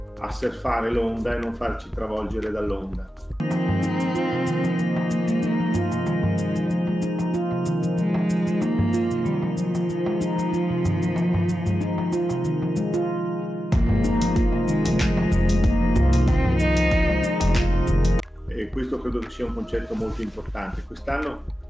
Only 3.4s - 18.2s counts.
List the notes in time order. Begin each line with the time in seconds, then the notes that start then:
Already playing: D#3 F3 A#3 D#4 C5 D#5 G#5
3.51 F3 C4, darbuka tek, shaker
3.68 G#3, darbuka dum
3.83 D#4, shaker
4.00 F3, shaker
4.15 F4, shaker
4.32 C3, darbuka ka
4.47 D#3, shaker
4.64 F3, darbuka ka, shaker
4.79 F3 A#3, shaker
4.96 F3, darbuka tek
5.11 F3, shaker
5.28 G#3, shaker
5.43 D#4, shaker
5.60 F3
5.74 F4, darbuka dum, shaker
5.92 C3, darbuka ka, shaker
6.06 D#3 G#3, darbuka tek, shaker
6.23 F3, darbuka dum
6.38 F3, shaker
6.56 F3, shaker
6.70 F3, shaker
6.87 G#3, darbuka ka
7.02 D#4, shaker
7.19 F3, darbuka ka, shaker
7.34 F4, shaker
7.51 C3, darbuka ka
7.66 D#3, darbuka ka, shaker
7.83 F3, shaker
7.98 F3 G#3, shaker
8.14 F3, darbuka tek
8.30 F3, shaker
8.47 G#3, shaker
8.61 F3 A#3 D#4, darbuka tek, shaker
8.79 F3, darbuka dum
8.94 F4, shaker
9.11 C3, shaker
9.25 D#3 G3, shaker
9.42 F3, darbuka ka
9.57 F3, shaker
9.75 F3, darbuka ka, shaker
9.89 F3, shaker
10.06 G#3, darbuka tek
10.21 D#4, shaker
10.38 F3, shaker
10.53 F4, shaker
10.70 C3
10.85 D#3, darbuka dum, shaker
11.02 F3, darbuka ka, shaker
11.16 F3, darbuka tek, shaker
11.34 F3, darbuka dum
11.49 F3, shaker
11.66 G#3, darbuka dum, shaker
11.81 D#4, shaker
11.98 F3, darbuka ka
12.12 F4, darbuka ka, darbuka tek, shaker
12.29 C3, darbuka ka, shaker
12.45 D#3, shaker
12.62 F3, darbuka ka
12.76 G#3, darbuka ka, shaker
12.94 F4, darbuka tek, shaker
13.72 F3 A#3 D#4 D#5, kick, open hi-hat, impact, darbuka tek, shaker
13.89 G#3, darbuka dum
13.95 A#3 C5
14.00 D#4
14.04 shaker
14.09 G#4
14.22 F3, open hi-hat, shaker
14.36 F4, kick, open hi-hat, shaker
14.52 C3, darbuka ka
14.68 D#3 G#3, shaker
14.85 F1 F3, open hi-hat, darbuka ka, shaker
15.00 F3, kick, clap, open hi-hat, shaker
15.17 F3, darbuka tek
15.32 F1 F3, shaker
15.49 G#3, open hi-hat, shaker
15.63 A#3 D#4, kick, open hi-hat, shaker
15.81 F3
15.96 C2 F4, darbuka dum, shaker
16.13 C3, open hi-hat, darbuka ka, shaker
16.27 D#3 C4, kick, open hi-hat, darbuka tek, shaker
16.45 F3, darbuka dum
16.60 F3 D#4, shaker
16.77 F3, open hi-hat, shaker
16.91 F3, kick, open hi-hat, shaker
17.09 G#3, darbuka ka
17.23 D#4, shaker
17.40 F1 F3, open hi-hat, darbuka ka, shaker
17.55 F4, kick, clap, open hi-hat, shaker
17.72 C3, darbuka ka
17.87 F1 D#3, darbuka ka, shaker
18.05 F3, open hi-hat, shaker